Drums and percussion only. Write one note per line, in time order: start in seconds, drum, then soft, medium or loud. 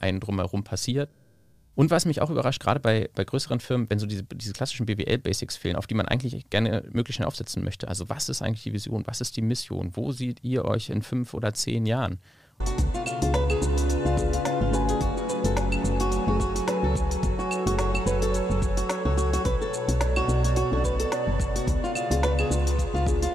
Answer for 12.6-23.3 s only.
12.66 open hi-hat medium
12.66 shaker soft
12.78 kick loud
12.78 open hi-hat soft
12.78 shaker soft
12.94 shaker soft
13.06 claves medium
13.06 shaker medium
13.22 open hi-hat medium
13.22 shaker soft
13.34 snare medium
13.34 open hi-hat soft
13.34 shaker soft
13.50 claves medium
13.50 shaker soft
13.62 shaker medium
13.78 open hi-hat medium
13.78 shaker soft
13.90 open hi-hat soft
13.90 shaker soft
14.06 shaker soft
14.17 kick loud
14.17 shaker medium
14.33 open hi-hat medium
14.33 shaker soft
14.45 snare loud
14.45 open hi-hat soft
14.45 shaker soft
14.74 shaker medium
14.89 open hi-hat medium
14.89 shaker soft
15.01 kick loud
15.01 open hi-hat soft
15.01 shaker soft
15.17 shaker soft
15.29 shaker medium
15.44 open hi-hat medium
15.44 shaker soft
15.57 snare loud
15.57 open hi-hat soft
15.57 shaker soft
15.72 claves medium
15.72 shaker soft
15.85 shaker medium
16.00 open hi-hat medium
16.00 shaker soft
16.12 open hi-hat soft
16.12 shaker soft
16.40 kick medium
16.40 shaker medium
16.56 open hi-hat medium
16.56 shaker soft
16.68 snare loud
16.68 open hi-hat soft
16.68 shaker soft
16.95 kick loud
16.95 shaker medium
17.11 open hi-hat medium
17.11 shaker soft
17.23 kick loud
17.23 open hi-hat soft
17.23 shaker soft
17.40 shaker soft
17.51 claves medium
17.51 shaker medium
17.67 open hi-hat medium
17.67 shaker soft
17.79 snare medium
17.79 open hi-hat soft
17.79 shaker soft
17.95 claves medium
17.95 shaker soft
18.07 shaker medium
18.22 open hi-hat medium
18.22 shaker soft
18.34 open hi-hat soft
18.34 shaker soft
18.51 shaker soft
18.62 kick loud
18.62 shaker medium
18.77 open hi-hat medium
18.77 shaker soft
18.89 snare medium
18.89 open hi-hat soft
18.89 shaker soft
19.18 shaker medium
19.33 open hi-hat medium
19.33 shaker soft
19.45 kick loud
19.45 open hi-hat soft
19.45 shaker soft
19.62 shaker soft
19.74 shaker medium
19.89 open hi-hat medium
19.89 shaker soft
20.01 snare loud
20.01 open hi-hat soft
20.01 shaker soft
20.16 claves medium
20.16 shaker soft
20.29 shaker medium
20.44 open hi-hat medium
20.44 shaker soft
20.56 open hi-hat soft
20.56 shaker soft
20.84 kick medium
20.84 shaker medium
21.00 open hi-hat medium
21.00 shaker soft
21.12 snare loud
21.12 open hi-hat soft
21.12 shaker soft
21.40 kick medium
21.40 shaker medium
21.56 open hi-hat medium
21.56 shaker soft
21.67 kick loud
21.67 open hi-hat soft
21.67 shaker soft
21.85 shaker soft
21.95 claves medium
21.95 shaker medium
22.11 open hi-hat medium
22.11 shaker soft
22.23 snare loud
22.23 open hi-hat soft
22.23 shaker soft
22.39 claves medium
22.39 shaker soft
22.52 shaker medium
22.67 open hi-hat medium
22.67 shaker soft
22.79 kick medium
22.79 open hi-hat soft
22.79 shaker soft
22.96 shaker soft
23.07 kick loud
23.07 shaker medium
23.22 open hi-hat medium
23.22 shaker soft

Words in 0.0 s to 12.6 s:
einen drumherum passiert und was mich auch überrascht, gerade bei, bei größeren Firmen, wenn so diese, diese klassischen BWL-Basics fehlen, auf die man eigentlich gerne möglichst schnell aufsetzen möchte. Also was ist eigentlich die Vision? Was ist die Mission? Wo seht ihr euch in fünf oder zehn Jahren?